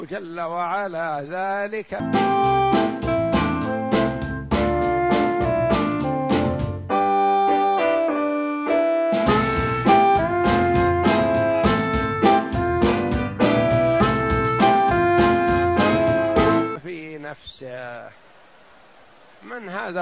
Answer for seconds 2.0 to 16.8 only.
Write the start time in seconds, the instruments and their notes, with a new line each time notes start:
Already playing: fingered electric bass A1, upright piano A2 C4 E4 A4 C5
2.13 tenor saxophone G4, snare, closed hi-hat
2.42 fingered electric bass C2, snare, closed hi-hat
2.72 upright piano C4 E4 A4 C5, clean electric guitar E4 A4 C5 E5, snare, closed hi-hat
3.02 fingered electric bass B1, upright piano C4 E4 A4 C5, kick, closed hi-hat
3.07 tenor saxophone E4
3.18 fingered electric bass A1
3.32 fingered electric bass E2, upright piano C4 E4 A4 C5, kick, snare, closed hi-hat
3.36 tenor saxophone D4
3.61 fingered electric bass A2, closed hi-hat
3.66 tenor saxophone C4
3.91 fingered electric bass C2, upright piano C4 E4 A4 C5, clean electric guitar E4 A4 C5 E5, snare, closed hi-hat
4.22 fingered electric bass C#2, kick, closed hi-hat
4.51 fingered electric bass D2, upright piano D3 D4 F4 A4 D5, tenor saxophone F4, kick, snare, closed hi-hat, muted conga
4.67 muted conga
4.81 fingered electric bass C2, closed hi-hat, high conga
5.09 upright piano D4 F4 A4 D5, clean electric guitar D4 F4 A4 D5, snare, closed hi-hat
5.26 muted conga
5.39 fingered electric bass B1, upright piano D4 F4 A4 D5, kick, closed hi-hat, high conga, low conga
5.44 tenor saxophone E4
5.55 fingered electric bass B1, low conga
5.69 upright piano D4 F4 A4 D5, kick, snare, closed hi-hat, muted conga
5.74 tenor saxophone D4
6.00 fingered electric bass D3, tenor saxophone C4, closed hi-hat, high conga
6.29 fingered electric bass F1, upright piano D4 F4 A4 D5, clean electric guitar D4 F4 A4 D5, snare, closed hi-hat, muted conga
6.45 muted conga, high conga
6.59 fingered electric bass F#1, kick, closed hi-hat, low conga
6.89 upright piano G2 D4 G4 B4 D5, tenor saxophone G4
7.47 horn section B3 D4 G4, clean electric guitar D4 G4 B4 D5, upright piano D4 G4 B4 D5
7.77 horn section B3 D4 G4, upright piano D4 G4 B4 D5, tenor saxophone E4
8.08 upright piano D4 G4 B4 C#5, tenor saxophone D4
8.15 upright piano D5
8.66 upright piano D4 G4 A#4 D5, clean electric guitar D4 G4 B4 D5, tenor saxophone E4, glockenspiel E6
8.73 upright piano B4
9.12 snare
9.25 fingered electric bass C2, upright piano E3 C4 E4 G4 C5, tenor saxophone A4, glockenspiel A6, kick, snare, crash
9.56 fingered electric bass B1, kick, snare, closed hi-hat, high conga
9.84 upright piano C4 E4 G4 C5, clean electric guitar E4 G4 C5 E5, glockenspiel G6, snare, closed hi-hat
9.88 tenor saxophone G4
10.15 fingered electric bass A1, tenor saxophone F4, glockenspiel F6, kick, closed hi-hat, high conga, low conga
10.30 fingered electric bass G1
10.43 fingered electric bass F1, upright piano C4 F4 G#4 C5, horn section C4 F4 G#4, kick, snare, closed hi-hat, muted conga
10.74 fingered electric bass F2, horn section C4 F4 G#4, kick, closed hi-hat, high conga
11.03 fingered electric bass G1, upright piano F3 C4 G#4 C5, horn section F3 C4 G#4, clean electric guitar F4 G#4 C5 F5, snare, closed hi-hat
11.07 tenor saxophone E4, glockenspiel E6
11.19 high conga
11.34 fingered electric bass G#1, closed hi-hat, low conga
11.63 fingered electric bass A1, upright piano A2 C4 E4 A4 C5, tenor saxophone A4, glockenspiel A6, kick, snare, closed hi-hat, muted conga
11.79 closed hi-hat, muted conga
11.93 fingered electric bass G1, kick, snare, closed hi-hat, high conga
12.22 upright piano C4 E4 A4 B4, clean electric guitar E4 A4 C5 E5, tenor saxophone G4, glockenspiel G6, snare, closed hi-hat, muted conga
12.30 upright piano C5
12.52 fingered electric bass F1, tenor saxophone F4, glockenspiel F6, kick, closed hi-hat, high conga, low conga
12.67 fingered electric bass E1
12.81 fingered electric bass G1, upright piano G2 B3 D4 G4 A#4, horn section B3 D4 G4, kick, snare, closed hi-hat, muted conga
12.88 upright piano B4
12.97 muted conga
13.11 fingered electric bass G2, horn section B3 D4 G4, kick, closed hi-hat, high conga
13.39 fingered electric bass A#1, upright piano B3 D4 G4 B4, horn section B3 D4 G4, clean electric guitar D4 G4 B4 D5, tenor saxophone E4, glockenspiel E6, snare, closed hi-hat
13.56 muted conga, high conga
13.69 fingered electric bass B1, closed hi-hat, low conga
13.99 fingered electric bass C2, upright piano E3 C4 E4 G4 C5, tenor saxophone A4, glockenspiel A6, kick, snare, closed hi-hat, muted conga
14.15 closed hi-hat
14.30 fingered electric bass B1, kick, closed hi-hat, high conga
14.44 closed hi-hat
14.59 upright piano C4 D4 G4 C5, clean electric guitar E4 G4 C5 E5, tenor saxophone G4, glockenspiel G6, snare, closed hi-hat, muted conga
14.65 upright piano E4
14.74 muted conga
14.88 fingered electric bass A1, tenor saxophone F4, glockenspiel F6, kick, closed hi-hat, high conga, low conga
15.03 fingered electric bass G1
15.17 fingered electric bass F1, upright piano C4 F4 G#4 C5, horn section C4 F4 G#4, kick, snare, closed hi-hat, muted conga
15.33 muted fingered electric bass stroke
15.47 fingered electric bass F2, horn section C4 F4 G#4, kick, closed hi-hat, high conga
15.76 fingered electric bass G1, upright piano F3 C4 G#4 C5, horn section F3 C4 G#4, tenor saxophone E4, clean electric guitar F4 G#4 C5 F5, glockenspiel E6, snare, closed hi-hat
15.92 muted conga, high conga
16.07 fingered electric bass G#1, closed hi-hat, low conga
16.35 fingered electric bass A1, upright piano A2 C4 E4 A4, clean electric guitar E4 A4 C5 E5, tenor saxophone A4, kick, snare, crash
16.43 upright piano C5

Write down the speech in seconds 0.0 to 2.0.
جل وعلا ذلك